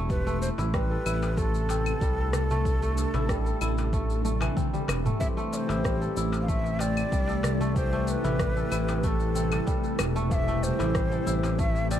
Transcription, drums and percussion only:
0.10 kick, shaker
0.27 shaker
0.42 shaker
0.58 darbuka tek, shaker
0.74 kick, cross-stick, shaker
1.06 claves, shaker
1.22 darbuka tek, shaker
1.37 kick, shaker
1.54 shaker
1.69 darbuka tek, shaker
1.86 claves, shaker
2.01 kick, shaker
2.33 cross-stick, darbuka ka, darbuka tek, darbuka dum, shaker
2.50 darbuka dum, shaker
2.65 kick, shaker
2.82 shaker
2.97 darbuka tek, shaker
3.14 darbuka tek, darbuka dum, shaker
3.29 kick, cross-stick, shaker
3.46 shaker
3.61 darbuka ka, claves, shaker
3.78 darbuka ka, darbuka tek, shaker
3.93 kick, shaker
4.10 shaker
4.25 high tom, darbuka ka, shaker
4.41 darbuka tek, darbuka dum, claves, shaker
4.57 kick, mid tom, darbuka ka, shaker
4.74 mid tom, shaker
4.88 cross-stick, darbuka tek, claves, shaker
5.06 mid tom, shaker
5.21 kick, shaker
5.38 shaker
5.53 darbuka ka, shaker
5.69 darbuka tek, shaker
5.85 kick, cross-stick, shaker
6.02 shaker
6.17 shaker
6.32 darbuka ka, darbuka tek, shaker
6.48 kick, shaker
6.64 darbuka ka, shaker
6.79 darbuka tek, shaker
6.97 claves, shaker
7.12 kick, shaker
7.28 darbuka ka, shaker
7.43 cross-stick, darbuka tek, darbuka dum, shaker
7.60 darbuka dum, shaker
7.76 kick, shaker
7.93 shaker
8.08 darbuka ka, shaker
8.24 darbuka tek, darbuka dum, shaker
8.39 kick, cross-stick, shaker
8.57 shaker
8.72 claves, shaker
8.88 darbuka ka, darbuka tek, shaker
9.04 kick, shaker
9.20 shaker
9.36 shaker
9.52 darbuka tek, darbuka dum, claves, shaker
9.67 kick, shaker
9.84 shaker
9.99 cross-stick, darbuka tek, claves, shaker
10.16 shaker
10.31 kick, shaker
10.48 shaker
10.63 darbuka ka, shaker
10.80 darbuka tek, shaker
10.95 kick, cross-stick, shaker
11.12 shaker
11.27 shaker
11.43 darbuka ka, darbuka tek, shaker
11.59 kick, shaker
11.75 darbuka ka, shaker
11.91 darbuka tek, shaker

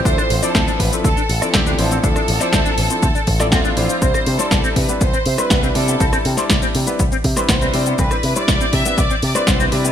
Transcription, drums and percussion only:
0.05 kick, closed hi-hat, shaker
0.18 cross-stick, closed hi-hat, shaker
0.30 open hi-hat
0.43 closed hi-hat, shaker
0.55 kick, snare, closed hi-hat, shaker
0.68 closed hi-hat, shaker
0.80 kick, open hi-hat
0.93 closed hi-hat, shaker
1.04 kick, closed hi-hat, shaker
1.17 closed hi-hat, shaker
1.29 open hi-hat
1.42 cross-stick, closed hi-hat, shaker
1.54 kick, snare, closed hi-hat, shaker
1.66 closed hi-hat, shaker
1.79 open hi-hat
1.91 closed hi-hat, shaker
2.04 kick, closed hi-hat, shaker
2.16 cross-stick, closed hi-hat, shaker
2.28 open hi-hat
2.40 snare, closed hi-hat, shaker
2.53 kick, snare, closed hi-hat, shaker
2.65 closed hi-hat, shaker
2.78 open hi-hat
2.90 closed hi-hat, shaker
3.02 kick, closed hi-hat, shaker
3.15 closed hi-hat, shaker
3.27 kick, open hi-hat
3.40 cross-stick, snare, closed hi-hat, shaker
3.52 kick, snare, closed hi-hat, shaker
3.64 closed hi-hat, shaker
3.77 open hi-hat
3.89 closed hi-hat, shaker
4.02 kick, closed hi-hat, shaker
4.14 cross-stick, closed hi-hat, shaker
4.26 open hi-hat
4.39 closed hi-hat, shaker
4.51 kick, snare, closed hi-hat, shaker
4.64 closed hi-hat, shaker
4.76 kick, open hi-hat
4.89 closed hi-hat, shaker
5.01 kick, closed hi-hat, shaker
5.13 closed hi-hat, shaker
5.26 open hi-hat
5.38 cross-stick, closed hi-hat, shaker
5.50 kick, snare, closed hi-hat, shaker
5.63 closed hi-hat, shaker
5.75 open hi-hat
5.88 closed hi-hat, shaker
6.00 kick, closed hi-hat, shaker
6.13 cross-stick, closed hi-hat, shaker
6.25 open hi-hat
6.37 snare, closed hi-hat, shaker
6.50 kick, snare, closed hi-hat, shaker
6.62 closed hi-hat, shaker
6.75 open hi-hat
6.87 closed hi-hat, shaker
6.99 kick, closed hi-hat, shaker
7.12 closed hi-hat, shaker
7.24 kick, open hi-hat
7.36 cross-stick, snare, closed hi-hat, shaker
7.49 kick, snare, closed hi-hat, shaker
7.61 closed hi-hat, shaker
7.74 open hi-hat
7.86 closed hi-hat, shaker
7.98 kick, closed hi-hat, shaker
8.11 cross-stick, closed hi-hat, shaker
8.23 open hi-hat
8.36 closed hi-hat, shaker
8.48 kick, snare, closed hi-hat, shaker
8.61 closed hi-hat, shaker
8.73 kick, open hi-hat
8.85 closed hi-hat, shaker
8.98 kick, closed hi-hat, shaker
9.10 closed hi-hat, shaker
9.22 open hi-hat
9.35 cross-stick, closed hi-hat, shaker
9.47 kick, snare, closed hi-hat, shaker
9.60 closed hi-hat, shaker
9.72 open hi-hat
9.85 closed hi-hat, shaker

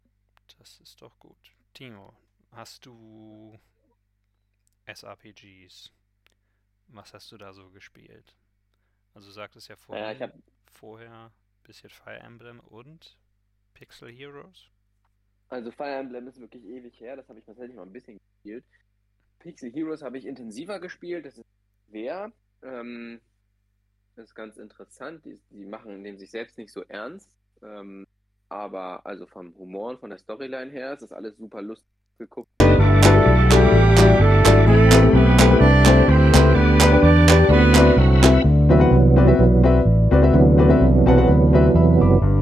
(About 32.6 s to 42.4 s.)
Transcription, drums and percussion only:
33.04 clap
33.51 clap
33.97 clap
34.46 clap
34.92 clap
35.39 clap
35.86 clap
36.34 clap
36.81 clap
37.29 clap
37.75 clap
38.24 clap

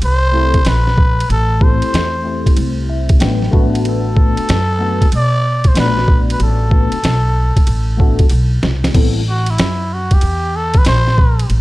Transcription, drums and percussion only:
0.02 ride
0.54 kick, ride
0.65 snare, hi-hat pedal, ride
0.87 snare
0.98 kick
1.20 ride
1.30 ride
1.61 kick
1.82 ride
1.94 snare, hi-hat pedal, ride
2.46 kick, ride
2.57 ride
3.09 kick, ride
3.20 snare, hi-hat pedal, ride
3.42 snare
3.53 kick
3.75 ride
3.85 ride
4.17 kick
4.37 ride
4.49 snare, hi-hat pedal, ride
5.02 kick, ride
5.12 ride
5.64 kick, ride
5.75 snare, hi-hat pedal, ride
5.97 snare
6.08 kick
6.30 ride
6.40 ride
6.71 kick
6.92 ride
7.04 snare, hi-hat pedal, ride
7.57 kick, ride
7.67 ride
8.00 kick
8.19 kick, ride
8.29 hi-hat pedal, ride
8.63 snare
8.84 snare, ride
8.94 kick, crash, ride
9.46 ride
9.58 snare, hi-hat pedal, ride
10.11 kick, ride
10.21 ride
10.74 kick, ride
10.85 snare, hi-hat pedal, ride
11.07 snare
11.18 kick
11.39 ride
11.50 ride

